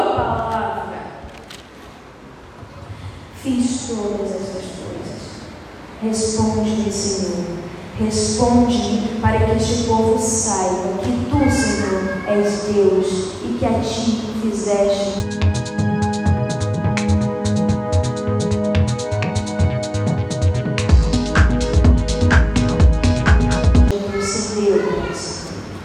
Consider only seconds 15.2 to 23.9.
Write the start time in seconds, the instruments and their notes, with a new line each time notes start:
Already playing: analog synth pad G#3 G#4 B4 D#5, ambient pad D#4 B4 G#5
15.31 shaker
15.41 acid bass F#2, finger snap
15.54 acid bass B2, shaker
15.66 shaker
15.78 acid bass G#2, mid tom, shaker
15.89 acid bass G#3
16.02 acid bass G#2, shaker
16.13 shaker
16.25 acid bass F#2, mid tom, shaker
16.37 acid bass B2
16.49 mid tom, shaker
16.60 acid bass G#2, shaker
16.73 acid bass G#3, shaker
16.84 acid bass G#2, mid tom
16.97 finger snap, shaker
17.08 acid bass F#2, shaker
17.18 acid bass B2, ambient pad F#5, shaker
17.45 acid bass G#2, shaker
17.56 acid bass G#3, shaker
17.68 acid bass G#2, mid tom, shaker
17.92 acid bass F#2, shaker
18.03 acid bass B2, shaker
18.17 shaker
18.27 acid bass G#2
18.40 acid bass G#3, shaker
18.51 acid bass G#2, shaker
18.64 shaker
18.75 acid bass F#2, finger snap, mid tom
18.87 acid bass B2, shaker
18.99 shaker
19.11 acid bass G#2, shaker
19.22 acid bass G#3, finger snap
19.35 acid bass G#2, shaker
19.47 shaker
19.59 acid bass F#2, mid tom, shaker
19.70 acid bass B2
19.83 shaker
19.94 acid bass G#2, shaker
20.06 acid bass G#3, mid tom, shaker
20.18 acid bass G#2
20.30 mid tom, shaker
20.41 acid bass F#2, shaker
20.54 acid bass B2, shaker
20.65 mid tom
20.78 acid bass G#2, finger snap, shaker
20.89 acid bass G#2, analog synth pad G#3 G#4 B4 D#5, kick, closed hi-hat, crash, shaker
21.02 acid bass G#3, shaker
21.13 sub bass G#1, acid bass G#2, open hi-hat, high conga, shaker
21.23 ambient pad G#5, closed hi-hat, shaker
21.36 acid bass F#2, kick, clap, closed hi-hat, shaker
21.49 acid bass B2, mid tom, high conga, shaker
21.61 sub bass G#1, open hi-hat, shaker
21.73 acid bass G#2, kick, closed hi-hat, shaker
21.84 acid bass G#3, kick, closed hi-hat, high conga, shaker
21.97 acid bass G#2, shaker
22.08 sub bass G#1, open hi-hat, shaker
22.21 acid bass F#2, closed hi-hat, high conga, shaker
22.32 acid bass B2, kick, clap, closed hi-hat, shaker
22.56 sub bass G#1, acid bass G#2, finger snap, open hi-hat, mid tom, high conga, shaker
22.68 acid bass G#3, closed hi-hat, shaker
22.80 acid bass G#2, kick, closed hi-hat, shaker
22.93 shaker
23.03 sub bass G#1, acid bass F#2, finger snap, open hi-hat, high conga, shaker
23.16 acid bass B2, closed hi-hat, shaker
23.27 kick, clap, closed hi-hat, shaker
23.40 acid bass G#2, mid tom, high conga, shaker
23.51 sub bass G#1, acid bass G#3, clap, open hi-hat, shaker
23.64 acid bass G#2, kick, closed hi-hat, shaker
23.75 kick, closed hi-hat, high conga, shaker
23.88 acid bass F#2, mid tom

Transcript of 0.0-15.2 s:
palavra fiz todas essas coisas. Responde-me, Senhor Responde para que este povo saiba que tu, Senhor, és Deus que a ti fizeste